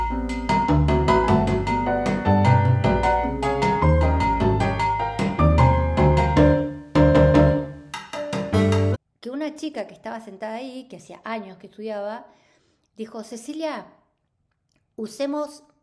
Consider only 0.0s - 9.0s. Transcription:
Already playing: A1
0.10 G3 B3 C4, high conga
0.29 high conga, low agogo
0.49 high conga, low timbale, low agogo
0.68 D2, high timbale
0.88 E3 F#3 C4, high conga, low timbale, low agogo
1.08 A1 B4 B5, high conga, low timbale, low agogo
1.24 G#5
1.28 G1 A4 E5 F#5 A5, high conga, low timbale
1.47 high conga, low timbale, low agogo
1.67 G3 A3 B3, high conga, low agogo
1.86 F#4 B4 D5 F#5, high conga
2.06 high conga, low timbale, low agogo
2.25 G2 A4 D5 F#5 A5, high conga
2.45 G4 B4 D5 G5, high conga, low conga, low agogo
2.65 high conga, low conga
2.84 A#1 G4 B4 D5 G5, high conga, low timbale, low agogo
3.03 F#4 B4 D5 F#5, low agogo
3.23 C3 C#3 G#3, high conga
3.42 G#4 C#5 F5 G#5, high conga, low agogo
3.62 high conga, low timbale, low agogo
3.81 D#2 C5 C6, high conga
4.01 F3 G3 C#4 A#4 D#5 G5 A#5, high conga, low agogo
4.20 A1, high conga, low agogo
4.40 G#1 A4 A5, high conga, low timbale
4.60 G4 C#5 D#5 G5, high conga, low agogo
4.80 high conga, low agogo
4.99 A#4 F5 G5 A#5, high conga
5.19 high conga, low timbale, low agogo
5.38 D#2 F3 G3 A#3 C4 D5 D6, high conga
5.58 C5 G5 G#5 C6, high conga, low conga, low agogo
5.78 high conga
5.97 D2 C5 G5 G#5 C6, high conga, low timbale, low agogo
6.17 A#4 F5 G5 A#5, high conga, low agogo
6.36 D2 A#4 C5 D5, high conga, high timbale
6.95 D2 A#4 C5 D5, high conga, high timbale
7.14 D2 A#4 C5 D5, high conga, high timbale
7.34 D2 A#4 C5 D5, high conga, high timbale
7.94 high conga, high timbale
8.13 D4 D5, high conga, high timbale
8.33 high conga, high timbale
8.52 G2 D3 G3 A3 G4, high conga
8.72 high conga, high timbale
8.92 E3 B3 B4, high conga

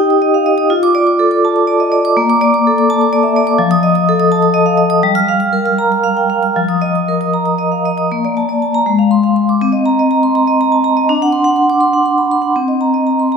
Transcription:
Already playing: D#4 G4 D#5 D#6
0.00 G5
0.10 D#6
0.22 D#5
0.34 F5
0.46 D#5
0.58 D#6
0.70 F4
0.83 D6
0.95 D5
1.07 D6
1.19 A4
1.31 D6
1.45 A5
1.56 D6
1.67 D5
1.80 D#5
1.92 D5
2.05 D6
2.17 A#3
2.30 D6
2.41 D5
2.54 D6
2.67 A4
2.78 D6
2.90 A5
3.01 D6
3.13 D5
3.23 E5
3.36 D5
3.47 D6
3.58 F3
3.71 D#6
3.83 D#5
3.95 D#6
4.09 A4
4.20 D#6
4.32 A5
4.42 D#6
4.54 D#5
4.66 F5
4.78 D#5
4.90 D#6
5.03 G3
5.15 F6
5.28 F5
5.40 F6
5.53 A#4
5.66 F6
5.78 A#5
5.92 F6
6.04 F5
6.17 G5
6.30 F5
6.43 F6
6.56 F3
6.69 D#6
6.82 D#5
6.95 D#6
7.08 A#4
7.21 D#6
7.34 A#5
7.46 D#6
7.58 D#5
7.72 F5
7.85 D#5
7.98 D#6
8.12 A#3
8.25 D5
8.37 A5
8.49 D5
8.62 A5
8.74 A#5
8.86 G#3
8.99 F5
9.11 C6
9.24 F5
9.36 C6
9.49 D6
9.61 C4
9.72 D#5
9.86 A#5
9.99 D#5
10.11 A#5
10.23 C6
10.35 A#5
10.47 D#5
10.61 A#5
10.72 A5
10.84 A#5
10.97 D#5
11.09 D4
11.22 F#5
11.32 C6
11.44 F#5
11.56 C6
11.70 D6
11.81 C6
11.93 F#5
12.06 C6
12.18 B5
12.31 C6
12.42 F#5
12.56 C4
12.68 D#5
12.81 A#5
12.94 D#5
13.07 A#5
13.19 C6
13.32 A#5

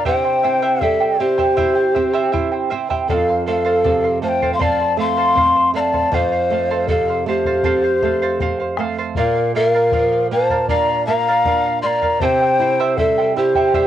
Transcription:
0.05 C3 E4 G4 C5 E5 G5, bombo low
0.24 E4 C5 G5
0.43 C4 E4 C5 E5 G5
0.62 E4 G4 C5 E5 G5
0.81 G3 E4 A4 C5 E5 G5, bombo low
1.00 E4 C5 G5
1.19 C4 E4 G4 C5 E5 G5
1.38 E4 G4 C5 E5 G5, bombo low
1.57 E4 G4 C5 E5 G5, bombo low
1.75 E4 C5 G5
1.94 C4 E4 C5 E5 G5, bombo low
2.13 E4 G4 C5 E5 G5
2.32 E4 C5 E5 G5, bombo low
2.52 E4 C5 G5
2.70 C4 E4 C5 E5 G5
2.90 E4 G4 C5 E5 G5, bombo low
3.08 F2 A4 C5 F5 G5, bombo low
3.14 F5
3.29 C5 F5
3.46 A3 A4 C5 F5
3.65 A4 C5 F5
3.84 C3 A4 C5 F5, bombo low
4.04 C5 F5
4.22 A3 A4 C5 F5 A5
4.28 G5
4.42 A4 C5 F5, bombo low
4.53 F5 C6
4.59 C4 A4 C5 D5 F5 A5, bombo low
4.80 C5 F5
4.97 A3 A4 C5 F5 C6
5.17 A4 C5 F5
5.35 C4 A4 C5 F5, bombo low
5.55 C5 F5
5.74 A3 A4 C5 D5 F5 A#5
5.80 A5
5.93 A4 C5 F5, bombo low
6.12 F2 A4 C5 F5, bombo low
6.32 C5 F5
6.50 A3 A4 C5 F5
6.70 A4 C5 F5
6.88 C3 A4 C5 F5, bombo low
7.08 C5 F5
7.26 A3 G4 A4 C5 F5
7.45 A4 C5 F5, bombo low
7.63 C4 A4 C5 F5, bombo low
7.84 C5 F5
8.02 A3 A4 C5 F5, bombo low
8.22 A4 C5 F5
8.40 C4 A4 C5 F5, bombo low
8.60 C5 F5
8.77 A3 A4 C5 F5, bombo rim
8.99 A4 C5 F5
9.15 A#2 A#4 D5 F5, bombo low
9.35 D5 F5
9.55 A#3 A#4 D5 E5 F5
9.69 F5
9.74 A#4 D5 F5
9.92 F3 A#4 D5 F5, bombo low
10.12 D5 F5
10.31 A#3 A#4 C5 D5 F5 A5
10.49 A#4 D5 F5, bombo low
10.68 D4 A#4 D5 F5 A#5, bombo low
10.89 D5 F5
11.06 A#3 A#4 D5 F5 A#5
11.28 A#4 D5 F5
11.45 D4 A#4 D5 F5, bombo low
11.66 D5 F5
11.82 A#3 A#4 D5 F5 C6
11.86 A#5
12.02 A#4 D5 F5, bombo low
12.20 C3 E4 G4 C5 E5 G5 A5, bombo low
12.25 G5
12.41 E4 C5 G5
12.59 E4 C5 E5 G5
12.79 E4 G4 C5 E5 G5
12.97 G3 E4 A4 C5 E5 G5, bombo low
13.18 E4 C5 G5
13.36 E4 G4 C5 E5 G5
13.54 E4 G4 C5 E5 G5, bombo low
13.74 G3 E4 G4 C5 E5 G5, bombo low

